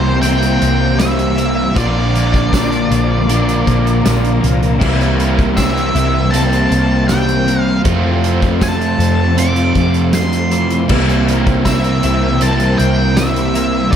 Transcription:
Already playing: C2 C3 E3 G3 A#3 C4 E4 G4 C5 A#5
0.21 C3 G3 A#3 C4 E4 G5, closed hi-hat
0.25 C4
0.43 closed hi-hat
0.61 C2 A#3, closed hi-hat
0.98 C3 E3 G3 C4 E5, snare, closed hi-hat, tambourine
1.19 closed hi-hat
1.37 G3 A#3 C4, closed hi-hat
1.74 A#1 A#2 D3 F3 A#3 D4 F4 A#4 D5 A#5, kick, closed hi-hat
1.78 A#3
2.14 A#3, closed hi-hat
2.34 kick, closed hi-hat
2.50 A#2 F3 A#3 D4, kick, snare, closed hi-hat, tambourine
2.72 closed hi-hat
2.89 A#1 F3 A#3, closed hi-hat
3.27 A#2 D3 F3 A#3 D4, closed hi-hat
3.49 closed hi-hat
3.67 A#1 A#3, kick, closed hi-hat
3.87 closed hi-hat
4.04 A#1 A#2 F3 A#3, snare, closed hi-hat, tambourine
4.25 closed hi-hat
4.41 C2 F3 A#3, closed hi-hat
4.63 closed hi-hat
4.79 C2 C3 E3 G3 A#3 C4 E4 C5 G5, kick, crash
5.01 snare, closed hi-hat
5.18 A#3, closed hi-hat
5.39 kick, closed hi-hat
5.55 C3 G3 C4 E5, kick, snare, closed hi-hat, tambourine
5.78 closed hi-hat
5.93 C2 E3 G3 C4, closed hi-hat
6.30 C3 G3 A#3 C4 E4 A5, closed hi-hat
6.53 closed hi-hat
6.71 C2 A#3, closed hi-hat
7.07 C3 E3 G3 C4 G5, snare, closed hi-hat, tambourine
7.29 closed hi-hat
7.46 G3 A#3 C4, closed hi-hat
7.62 F5
7.83 F2 C3 F3 A3 C4 F4 A4 F5, kick, closed hi-hat
8.24 closed hi-hat
8.42 kick, closed hi-hat
8.59 F2 C3 F3 A3, kick, snare, closed hi-hat, tambourine
8.63 A5
8.81 closed hi-hat
8.98 F2 C3 F3, closed hi-hat
9.36 F2 C3 F3 A3 C4 D6, closed hi-hat
9.40 F4
9.56 closed hi-hat
9.75 F2, kick, closed hi-hat
9.94 closed hi-hat
10.12 F2 C3 F3 C6, snare, closed hi-hat, tambourine
10.33 closed hi-hat
10.50 C3 E3 F3, closed hi-hat
10.70 closed hi-hat
10.88 C2 C3 E3 G3 A#3 C4 E4 A#4 C5 G5, kick, crash
11.10 closed hi-hat
11.27 A#3, closed hi-hat
11.47 kick, closed hi-hat
11.63 C3 G3 C4 E5, kick, snare, closed hi-hat, tambourine
11.84 closed hi-hat
12.02 C2 E3 G3 C4, closed hi-hat
12.39 C3 G3 A#3 C4 A5, closed hi-hat
12.44 E4
12.60 closed hi-hat
12.78 C2 A#3 G5, closed hi-hat
13.14 C3 E3 G3 C4 E5, snare, closed hi-hat, tambourine
13.36 closed hi-hat
13.53 G3 A#3 C4, closed hi-hat
13.91 A#2 D5

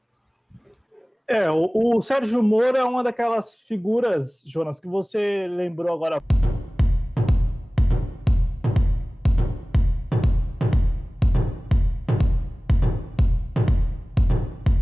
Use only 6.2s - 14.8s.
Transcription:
6.30 kick
6.43 mid tom
6.79 kick
7.17 mid tom
7.29 kick
7.78 kick
7.91 mid tom
8.27 kick
8.64 mid tom
8.76 kick
9.25 kick
9.38 mid tom
9.75 kick
10.12 mid tom
10.24 kick
10.61 mid tom
10.73 kick
11.22 kick
11.35 mid tom
11.71 kick
12.09 mid tom
12.20 kick
12.70 kick
12.82 mid tom
13.19 kick
13.56 mid tom
13.68 kick
14.17 kick
14.30 mid tom
14.66 kick

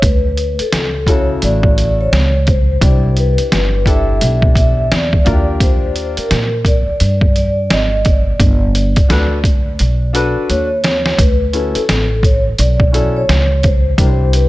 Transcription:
0.02 D2 B4, kick, closed hi-hat
0.37 closed hi-hat
0.59 A4, muted upright bass stroke, closed hi-hat
0.73 C#2, snare, closed hi-hat
1.07 C#3 E4 F#4 A4 C#5, kick, closed hi-hat
1.42 A1 D5, closed hi-hat
1.63 kick
1.78 closed hi-hat
1.91 D5
2.01 C#5
2.13 C#2, snare, closed hi-hat
2.47 C5, kick, closed hi-hat
2.81 C2 D4 E4 G4 D5, kick, closed hi-hat
3.17 B4, closed hi-hat
3.38 muted upright bass stroke, closed hi-hat
3.52 G1, snare, closed hi-hat
3.85 D4 E4 G4 A4 E5, kick, closed hi-hat
4.21 B1, closed hi-hat
4.42 kick
4.55 E5, kick, closed hi-hat
4.92 E2 D5, snare, closed hi-hat
5.13 kick
5.25 D#2 D4 F4 F#4 A#4 D5, kick, closed hi-hat
5.33 G4
5.60 C5, kick, closed hi-hat
5.96 closed hi-hat
6.17 A#4, muted upright bass stroke, closed hi-hat
6.31 A#2, snare, closed hi-hat
6.65 D5, kick, closed hi-hat
6.88 muted upright bass stroke
7.00 G2, closed hi-hat
7.21 kick
7.36 D5, closed hi-hat
7.70 G#1 D#5, snare, closed hi-hat
8.05 D5, kick, closed hi-hat
8.40 G1, kick, closed hi-hat
8.75 closed hi-hat
8.96 kick, closed hi-hat
9.09 D2 D4 F#4 A4 B4, snare, closed hi-hat
9.44 kick, closed hi-hat
9.79 B1, closed hi-hat
10.13 D4 F#4 A4 B4, closed hi-hat
10.36 muted upright bass stroke
10.50 D#2 C#5, closed hi-hat
10.84 C#5, snare, closed hi-hat
11.06 snare
11.19 D2 B4, kick, closed hi-hat
11.53 C#4 E4 F#4 A4, closed hi-hat
11.75 A4, muted upright bass stroke, closed hi-hat
11.89 A1, snare, closed hi-hat
12.23 C#5, kick, closed hi-hat
12.58 B1 D5, closed hi-hat
12.80 kick
12.92 C#4 E4 F#4 A4, closed hi-hat
13.16 C#5
13.29 C#2, snare, closed hi-hat
13.63 C5, kick, closed hi-hat
13.97 C2 D4 E4 G4 A#4, kick, closed hi-hat
14.06 C5
14.33 B4, closed hi-hat

